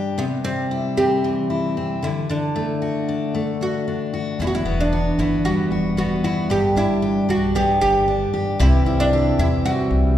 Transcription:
0.00 0.18 G2 medium
0.00 0.23 G3 medium
0.00 0.23 B3 medium
0.00 0.23 D4 soft
0.00 0.24 G4 medium
0.18 2.08 C3 medium
0.18 0.44 B3 medium
0.44 2.08 G3 medium
0.44 0.99 C4 medium
0.71 1.49 E4 medium
0.97 1.76 C4 medium
0.97 1.99 G4 medium
1.24 2.02 E3 medium
1.50 2.08 E4 soft
1.77 2.08 C4 medium
2.03 2.28 D3 medium
2.03 2.30 E4 medium
2.29 4.40 D3 medium
2.29 3.84 D4 medium
2.56 3.33 A3 medium
2.82 3.61 F#4 medium
3.09 3.86 D4 medium
3.35 4.45 A3 medium
3.61 4.13 F#4 medium
3.61 4.41 F#4 medium
3.88 4.45 D4 soft
4.14 4.40 F#4 medium
4.39 4.61 E1 medium
4.39 6.49 E2 medium
4.39 4.47 E4 medium
4.39 4.91 F#4 medium
4.47 4.54 F#4 medium
4.55 4.78 E4 medium
4.65 5.09 E1 medium
4.65 5.18 B3 medium
4.80 5.20 D4 medium
4.93 5.70 F#4 medium
5.18 5.50 G1 medium
5.18 5.97 B3 medium
5.18 5.43 E4 medium
5.45 7.55 G3 medium
5.45 5.97 F#4 medium
5.71 6.14 E1 medium
5.71 6.23 F#4 soft
5.97 6.76 B3 medium
5.97 6.24 F#4 medium
6.24 6.51 E4 medium
6.24 6.50 F#4 medium
6.50 6.71 G1 medium
6.50 8.60 G2 medium
6.50 7.02 G4 medium
6.50 6.75 G4 medium
6.75 7.19 G1 medium
6.75 7.28 D4 medium
6.75 7.30 E4 medium
7.02 7.81 G4 medium
7.29 7.61 B1 medium
7.29 8.06 D4 medium
7.29 7.55 F#4 medium
7.55 8.65 B3 medium
7.55 7.80 G4 medium
7.81 8.24 G1 medium
7.81 8.60 G4 medium
7.81 8.33 G4 medium
8.08 8.65 D4 soft
8.34 8.60 G4 medium
8.59 8.81 C2 loud
8.59 10.18 C3 medium
8.59 10.18 E3 medium
8.59 10.18 G3 medium
8.59 10.18 C4 medium
8.59 9.01 E4 medium
8.59 10.18 E4 medium
8.59 9.13 G4 medium
8.86 9.29 C2 medium
8.86 9.38 E4 medium
9.00 9.40 D4 medium
9.13 10.18 G4 medium
9.38 9.71 E2 medium
9.38 10.17 E4 medium
9.38 9.46 E4 medium
9.65 10.18 G3 medium
9.65 10.16 F#4 medium
9.91 10.18 C2 loud

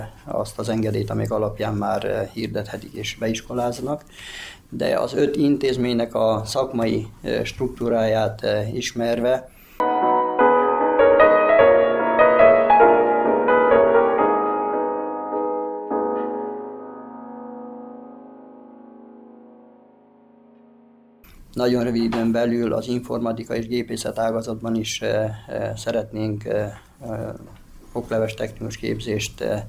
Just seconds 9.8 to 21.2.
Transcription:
9.80 10.03 D#1 soft
9.80 10.03 D#2 medium
9.80 9.97 B3 soft
9.80 9.97 D#4 medium
9.80 10.03 D#5 medium
9.80 10.16 F#5 medium
9.80 10.20 B5 medium
10.01 10.36 F#3 soft
10.01 10.37 B3 soft
10.01 10.37 D#4 soft
10.39 10.79 E1 soft
10.39 10.79 E2 medium
10.39 10.96 G#4 medium
10.39 11.00 B4 medium
10.80 11.17 B3 medium
10.80 11.17 D#4 medium
10.99 11.19 A#4 medium
10.99 11.20 C#5 medium
11.20 11.56 G#3 soft
11.20 11.56 B3 soft
11.20 11.57 D#4 medium
11.20 11.48 B4 medium
11.20 11.50 D#5 medium
11.49 11.59 E5 medium
11.59 11.99 A#0 soft
11.59 11.99 A#1 medium
11.59 12.17 A#4 medium
11.59 12.20 C#5 medium
11.99 12.38 A#3 medium
11.99 12.38 E4 medium
12.19 12.40 B4 medium
12.19 12.41 D#5 medium
12.39 12.78 G#3 soft
12.39 12.78 A#3 soft
12.39 12.78 E4 medium
12.39 12.69 C#5 medium
12.39 12.71 E5 medium
12.70 12.81 G#5 medium
12.80 13.24 A#0 medium
12.80 13.24 A#1 soft
12.80 13.21 G#3 soft
12.80 13.22 A#3 soft
12.80 13.22 D4 soft
12.80 13.44 F4 medium
12.80 13.48 A#4 medium
13.25 13.70 D#1 soft
13.25 13.70 D#2 medium
13.25 13.68 G#3 soft
13.25 13.68 B3 soft
13.25 13.69 D#4 soft
13.48 13.71 G#4 medium
13.48 13.72 B4 medium
13.71 14.18 D#1 soft
13.71 14.18 D#2 medium
13.71 14.15 G3 soft
13.71 14.16 A#3 soft
13.71 14.16 E4 soft
13.71 13.93 A#4 medium
13.71 13.95 C#5 medium
13.94 14.18 G4 medium
13.94 14.19 A#4 medium
14.18 14.72 G#1 soft
14.18 14.72 G#2 soft
14.18 14.72 D#4 soft
14.18 15.60 G#4 medium
14.73 15.27 B3 soft
14.73 15.27 D#4 soft
15.32 15.86 G#3 soft
15.32 15.86 B3 soft
15.32 15.87 D#4 soft
15.91 20.52 G#1 soft
15.91 20.52 D#2 soft
15.91 20.52 G#3 soft
15.91 20.52 B3 soft
15.91 20.52 D#4 soft
15.91 20.52 G#4 soft

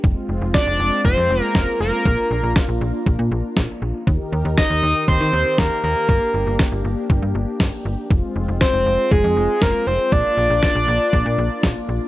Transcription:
0.04 0.15 F1 loud
0.04 2.04 G#3 medium
0.04 2.04 C4 medium
0.04 4.03 F4 medium
0.04 kick loud
0.29 0.40 F1 medium
0.42 0.53 F1 loud
0.54 1.01 D5 loud
0.54 kick loud
0.54 snare loud
0.67 0.78 F1 medium
0.79 0.91 F1 loud
1.05 1.16 F1 loud
1.05 1.43 C5 loud
1.05 kick loud
1.17 1.29 F2 loud
1.30 1.41 F1 loud
1.43 1.55 A#4 loud
1.55 1.66 F1 medium
1.55 1.80 A#4 medium
1.55 kick loud
1.55 snare loud
1.80 1.92 F1 loud
1.80 2.52 A#4 medium
2.05 2.17 A#1 loud
2.05 4.05 A#3 medium
2.05 4.05 D4 medium
2.05 kick loud
2.31 2.42 A#1 loud
2.43 2.55 A#1 loud
2.56 kick loud
2.56 snare loud
2.69 2.80 A#1 medium
2.81 2.93 A#1 loud
3.06 3.18 A#1 loud
3.06 kick loud
3.19 3.30 A#2 medium
3.32 3.43 A#1 loud
3.57 3.68 A#1 medium
3.57 kick loud
3.57 snare loud
3.82 3.93 A#1 medium
4.07 4.19 D#2 loud
4.07 6.07 D#3 medium
4.07 6.07 D#4 medium
4.07 8.07 G4 medium
4.07 6.07 A#4 medium
4.07 kick loud
4.32 4.44 D#2 loud
4.45 4.56 D#2 loud
4.58 5.05 D#5 loud
4.58 kick loud
4.58 snare loud
4.70 4.82 D#2 medium
4.83 4.94 D#2 loud
5.08 5.19 D#2 loud
5.08 5.60 C5 loud
5.08 kick loud
5.21 5.32 D#3 loud
5.33 5.45 D#2 loud
5.58 5.70 D#2 loud
5.58 5.83 A#4 medium
5.58 kick loud
5.58 snare loud
5.84 5.95 D#2 loud
5.84 6.55 A#4 medium
6.09 6.20 G1 loud
6.09 8.09 A#3 medium
6.09 8.09 D4 medium
6.09 kick loud
6.34 6.46 G1 loud
6.47 6.58 G1 loud
6.59 kick loud
6.59 snare loud
6.72 6.83 G1 medium
6.85 6.96 G1 loud
7.10 7.21 G1 loud
7.10 kick loud
7.22 7.34 G2 medium
7.35 7.46 G1 loud
7.60 7.71 G1 medium
7.60 kick loud
7.60 snare loud
7.85 7.97 G1 loud
8.11 8.22 F1 loud
8.11 10.10 G#3 medium
8.11 10.10 C4 medium
8.11 12.07 F4 medium
8.11 kick loud
8.36 8.47 F1 loud
8.48 8.60 F1 loud
8.61 9.13 C5 loud
8.61 kick loud
8.61 snare loud
8.74 8.85 F1 medium
8.86 8.98 F1 medium
9.11 9.23 F1 loud
9.11 9.63 G#4 medium
9.11 kick loud
9.24 9.35 F2 loud
9.37 9.48 F1 loud
9.62 9.73 F1 loud
9.62 9.88 A#4 loud
9.62 kick loud
9.62 snare loud
9.87 9.98 F1 loud
9.87 10.14 C5 loud
10.12 10.24 A#1 loud
10.12 12.07 A#3 medium
10.12 12.07 D4 medium
10.12 11.63 D5 loud
10.12 kick loud
10.37 10.49 A#1 medium
10.50 10.62 A#1 loud
10.63 kick loud
10.63 snare loud
10.75 10.87 A#1 loud
10.88 10.99 A#1 loud
11.13 11.25 A#1 loud
11.13 kick loud
11.26 11.37 A#2 loud
11.38 11.50 A#1 loud
11.63 11.75 A#1 medium
11.63 kick loud
11.63 snare loud
11.89 12.00 A#1 medium

